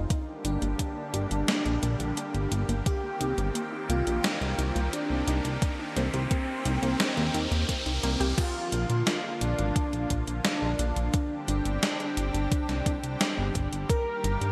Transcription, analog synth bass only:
0.45 G1
0.62 G1
1.14 G1
1.31 G1
1.65 A#1
1.83 A#1
2.00 A#1
2.34 G1
2.51 G1
2.69 G1
3.21 C2
3.38 G1
3.89 C2
4.07 A#1
4.41 C2
4.58 C2
4.76 C2
5.10 C2
5.27 C2
5.45 C2
5.96 C2
6.14 C2
6.65 C2
6.82 C2
7.17 D#2
7.34 D#2
7.52 D#2
7.86 C2
8.03 C2
8.20 C2
8.72 A#1
8.90 A#2
9.41 A#1
9.59 G#1
9.93 A#1
10.10 A#1
10.28 A#1
10.62 A#1
10.79 A#1
10.96 A#1
11.48 G1
11.66 G1
12.17 G1
12.34 G1
12.69 C2
12.86 C2
13.03 C2
13.38 G1
13.55 G1
13.72 G1
14.24 G1
14.41 G2

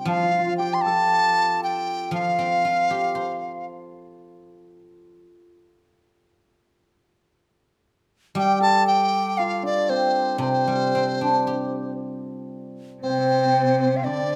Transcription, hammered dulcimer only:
Already playing: C4 D4 G4
0.08 F4
0.17 F4
0.23 F4
0.31 F4
0.39 F4
0.47 F4
0.59 G4
0.86 A4
2.15 F4
8.37 G4
8.60 A4
9.39 F4
9.63 D4
9.89 C4
10.41 C4
13.03 C4
13.10 C4
13.18 C4
13.25 C4
13.31 C4
13.38 C4
13.45 C4
13.53 C4
13.62 C4
13.72 C4
13.78 C4
13.86 C4
13.94 C4
14.06 D4

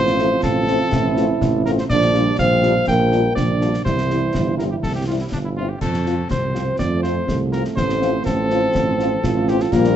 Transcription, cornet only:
Already playing: C5
0.43 A4
1.65 A#4
1.79 C5
1.90 D5
2.39 F5
2.88 G5
3.35 D5
3.84 C5
4.58 A#4
4.70 G4
4.83 A4
4.95 G4
5.07 F4
5.20 E4
5.32 D4
5.44 E4
5.56 F4
5.69 G4
5.81 A4
6.31 C5
6.79 D5
7.03 C5
7.52 A#4
7.76 C5
8.25 A4
9.49 G4
9.62 A4
9.72 A#4

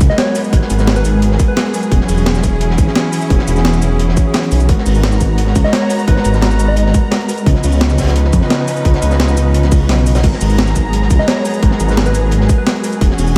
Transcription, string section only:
Already playing: F#3 B3 G#4
1.92 C#4 E4
4.69 G#3 B3 F#4 A#5
7.46 F3 C#4 D#4 B4
10.24 F#3 B3 G#4 A#5
13.01 E3 C#4 F#4

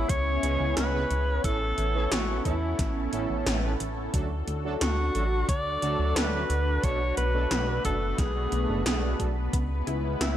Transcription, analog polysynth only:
0.43 C#3 G#3 B3 C#4 E4 G#4
0.94 C#3 G#3 B3 C#4 E4 B4
1.44 A2 A3 B3 C#4 E4 A4
1.95 A2 A3 B3 C#4 E4 A4
2.45 A2 A3 B3 C#4 E4 A4
3.13 A2 A3 B3 C#4 E4 A4
3.63 A2 A3 B3 C#4 E4 B4
4.14 F#3 A3 D4 F#4 A4
4.64 F#3 A3 D4 F#4 A4
5.15 F#3 A3 D4 F#4 A4
5.82 F#3 A3 D4 F#4 A4
6.33 F#3 A3 D4 F#4 B4
6.83 B2 A3 B3 D4 F#4 A4
7.34 B2 A3 B3 D4 F#4 A4
7.85 B2 A3 B3 D4 F#4 A4
8.69 B2 A3 B3 D4 F#4 A4
8.86 B2 A3 B3 D4 F#4 A4
9.19 A3 B3 D4 F#4 A4

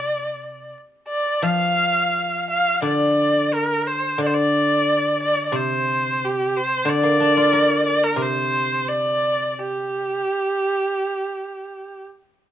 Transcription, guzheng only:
Already playing: C3
1.42 F3
2.82 D3
4.18 D3
5.52 C3
6.85 D3
7.03 A#3
7.20 D4
7.37 F4
7.53 A#4
8.16 C3

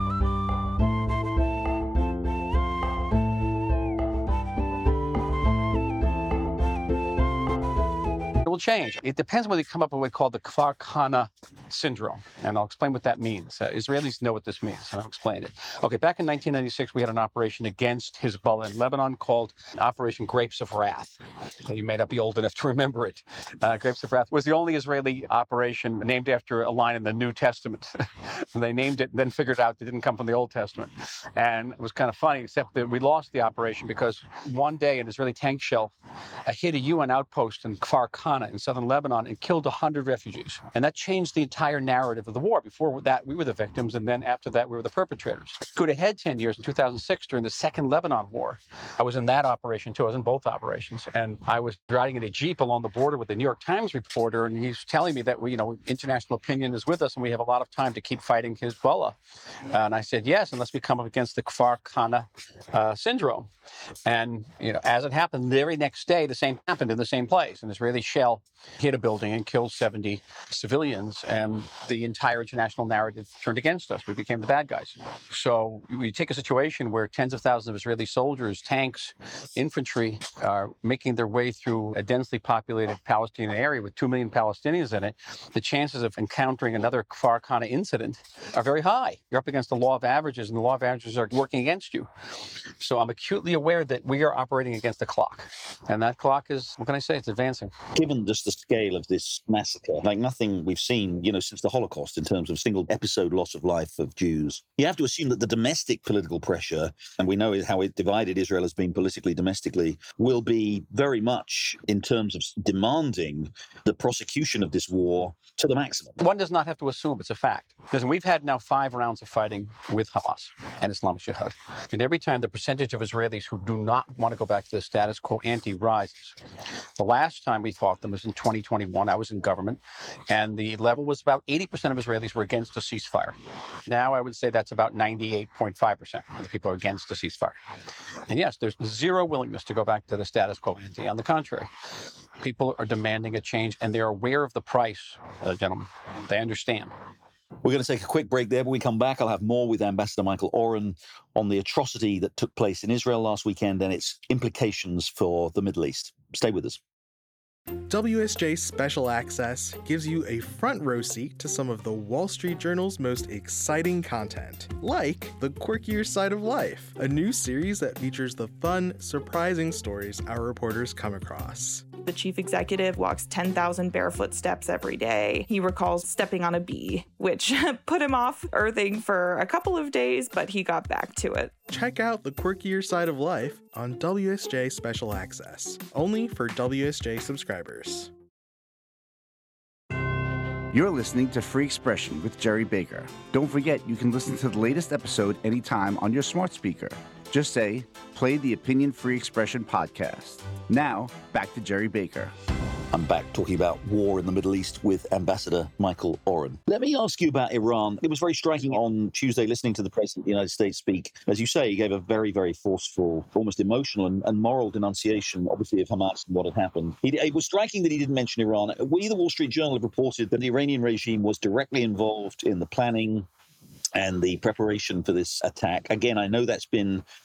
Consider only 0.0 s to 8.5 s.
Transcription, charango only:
0.06 B4 D5 B5
0.20 G4 B4 D5 G5 B5
0.51 B4 D5 G5 B5
0.65 B4 D5 B5
0.79 E4 A4 C5 E5 A5
1.08 E4 A4 E5 A5
1.22 E4 A4 A5
1.37 E4 A4 C5 E5 A5
1.66 E4 A4 E5 A5
1.80 E4 A4 A5
1.95 A4 C5 F5
2.24 A4 C5 F5
2.39 C5 F5
2.54 A4 C5 F5
2.82 A4 C5 F5
2.96 C5 F5
3.11 E4 A4 C5 E5 A5
3.40 E4 A4 E5 A5
3.55 E4 A4 A5
3.69 E4 A4 C5 E5 A5
3.98 E4 A4 E5 A5
4.13 E4 A4 A5
4.27 G4 B4 D5 G5 B5
4.56 B4 D5 G5 B5
4.71 B4 D5 B5
4.85 G4 B4 D5 G5 B5
5.14 B4 D5 G5 B5
5.28 B4 D5 B5
5.44 E4 A4 C5 E5 A5
5.72 E4 A4 E5 A5
5.87 E4 A4 A5
6.01 E4 A4 C5 E5 A5
6.29 E4 A4 E5 A5
6.44 E4 A4 A5
6.58 A4 C5 F5
6.89 A4 C5 F5
7.03 C5 F5
7.17 A4 C5 F5
7.46 A4 C5 F5
7.62 C5 F5
7.76 E4 G#4 B4 E5 G#5
8.05 E4 B4 E5 G#5
8.20 E4 B4 G#5
8.34 E4 G#4 B4 E5 G#5

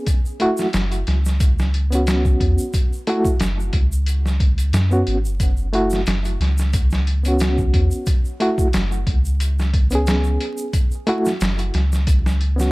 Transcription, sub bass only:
0.74 F#1
1.07 C#2
2.41 E2
3.40 F#1
3.74 C#2
4.73 F#2
5.07 G#1
5.25 F#1
6.07 F#1
6.40 C#2
7.74 E2
8.74 F#1
9.08 C#2
11.41 F#1
11.74 C#2

